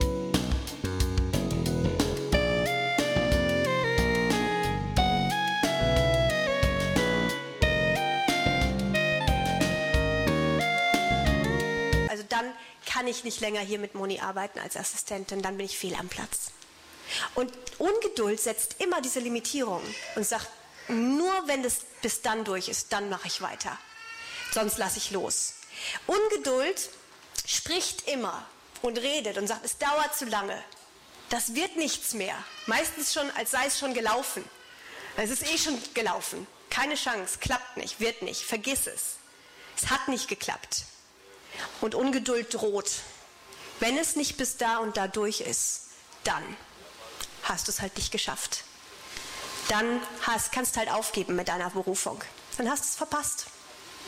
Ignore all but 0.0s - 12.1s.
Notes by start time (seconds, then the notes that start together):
Already playing: C#3 F#3 B3 E4 B4
0.01 kick, hi-hat pedal, ride
0.34 B1, snare, hi-hat pedal, ride
0.52 kick
0.67 muted slap bass stroke, hi-hat pedal, ride
0.84 F#2, ride
1.00 kick, hi-hat pedal, ride
1.18 kick
1.33 F#1 C#3 F#3 B3 E4 G#4, snare, hi-hat pedal, ride
1.51 E1, ride
1.66 C#3 F#3 B3 E4 B4, hi-hat pedal, ride
1.84 E1
1.99 C#3 F#3 B3 E4 G#4, snare, hi-hat pedal, ride
2.17 ride
2.32 A#1 C3 F3 A#3 D#4 G#4 D5, kick, ride
2.66 F5, hi-hat pedal, ride
2.98 C3 F3 A#3 D#4 G#4 D5, muted slap bass stroke, snare, ride
3.15 A#1 C3 F3 A#3 D#4 G4
3.32 F2, kick, hi-hat pedal, ride
3.49 ride
3.64 C5, ride
3.83 A#4, muted slap bass stroke
3.98 A#1, kick, hi-hat pedal, ride
4.15 ride
4.30 C3 F3 A#3 D#4 G#4, snare, ride
4.63 G1, hi-hat pedal, ride
4.96 F#1 C#3 F#3 B3 E4 G#4 F#5, kick, ride
5.30 G#5, hi-hat pedal, ride
5.47 ride
5.63 C#3 F#3 B3 E4 A#4 E5, muted slap bass stroke, snare, ride
5.80 B1 C#3 F#3 B3 E4 B4
5.96 B1, kick, snare, hi-hat pedal, ride
6.14 ride
6.30 D#5, ride
6.46 C#5, muted slap bass stroke
6.63 F#1, kick, hi-hat pedal, ride
6.80 snare, ride
6.95 A#1 C#3 F#3 B3 E4 G#4 B4, snare, ride
7.29 hi-hat pedal, ride
7.61 F1 D3 G3 C4 F4 A#4 D#5, kick, ride
7.95 G5, hi-hat pedal, ride
8.28 D3 G3 C4 F4 A#4 F5, muted slap bass stroke, snare, ride
8.45 F1 D3 G3 C4 F4 C5
8.61 C2, kick, snare, hi-hat pedal, ride
8.79 ride
8.94 D#5, ride
9.12 muted slap bass stroke
9.20 A5
9.27 F1 G5, kick, hi-hat pedal, ride
9.45 snare, ride
9.60 D3 G3 C4 F4 A#4 D#5, snare, ride
9.78 muted slap bass stroke
9.93 G#1 D#3 G#3 C#4 F#4 A#4, kick, hi-hat pedal, ride
10.27 D#2 C#5, ride
10.59 F5, hi-hat pedal, ride
10.78 ride
10.93 D#3 G#3 C#4 F#4 A#4, muted slap bass stroke, snare, ride
11.10 C#2 D#3 G#3 C#4 F#4 C#5
11.25 C#2 D#5, kick, hi-hat pedal, ride
11.44 A#4, ride
11.60 ride
11.77 muted slap bass stroke
11.93 G#1, kick, hi-hat pedal, ride